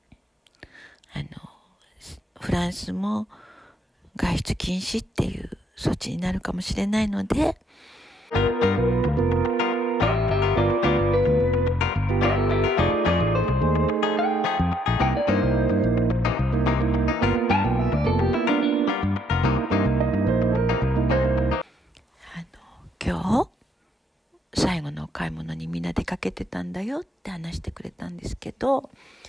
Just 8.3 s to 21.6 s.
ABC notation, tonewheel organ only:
X:1
M:4/4
L:1/16
Q:1/4=108
K:Gdor
V:1 name="Tonewheel organ"
[=B,F^A]2 z [B,F=B]2 z [B,FA]6 z4 | [=B,F^A] z [B,F=B]6 z3 [B,FG] z [B,F=A]2 z | [A,_E^G]2 z [A,EG]2 z [A,EG]6 z4 | [B,^DE] z [B,DE]6 z3 [B,DE] z [B,DE]2 z |
[^A,=B,F]2 z [A,B,F]2 z [A,B,F]6 z4 | [B,^DE] z [B,DE]6 z3 [B,DE] z [B,DE]2 z |]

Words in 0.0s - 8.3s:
のフランスも外出禁止っていう措置になるかもしれないので